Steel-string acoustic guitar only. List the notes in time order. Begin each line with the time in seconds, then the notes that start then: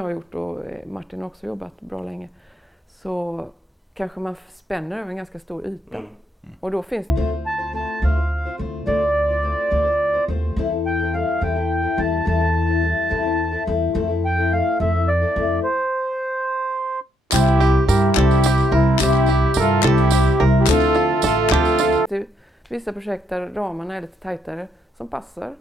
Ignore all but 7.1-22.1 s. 7.15 D3 A3 C4 F4 C5
7.30 C4 C5
7.58 C4 F4 C5
7.73 A3 C4 F4 C5
8.02 D3 A3 C4 F4 C5
8.16 C4 F4 C5
8.45 C4 F4 C5
8.58 A3 C4 F4 C5
8.86 D3 A3 C4 F4 C5
9.01 C4 F4 C5
9.28 C4 F4 C5
9.42 A3 C4 F4 C5
9.70 D3 A3 C4 F4 C5
9.85 C4 F4 C5
10.14 C4 F4 C5
10.28 A3 C4 F4 C5
10.57 E3 G3 C4 E4 A4
10.70 C4 E4 A4
10.99 C4 E4 A4
11.14 G3 C4 E4 A4
11.40 E3 G3 C4 E4 A4
11.55 C4 E4 A4
11.82 C4 E4 A4
11.97 G3 C4 E4 A4
12.25 E3 G3 C4 E4 A4
12.39 C4 E4 A4
12.67 C4 E4 A4
12.81 G3 C4 E4 A4
13.09 E3 G3 C4 E4 A4
13.23 C4 E4 A4
13.51 C4 E4 A4
13.66 G3 C4 E4 A4
13.94 F3 A3 C4 E4 A4
14.08 C4 E4 A4
14.37 C4 E4 A4
14.51 A3 C4 E4 A4
14.80 F3 A3 C4 E4 A4
14.93 C4 E4 A4
15.22 C4 E4 A4
15.37 A3 C4 E4 A4
17.32 C3 E3 G3 C4 E4 C5
17.61 G3 C4 E4 C5
17.89 G3 C4 E4 C5
18.17 C3 E3 G3 C4 E4 C5
18.45 G3 C4 E4 C5
18.71 G3 C4 E4 C5
19.01 C3 E3 G3 C4 E4 C5
19.28 C4 E4 C5
19.57 G3 C4 E4 C5
19.84 C3 E3 G3 C4 E4 C5
20.12 G3 C4 E4 C5
20.40 G3 C4 E4 C5
20.68 D3 A3 C4 F4 A4
20.96 C4 F4 A4
21.24 A3 C4 F4 A4
21.52 D3 A3 C4 F4 A4
21.80 A3 C4 F4 A4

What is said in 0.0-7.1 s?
har gjort och eh, Martin har också jobbat bra länge så kanske man spänner över en ganska stor yta. Mm. Och då finns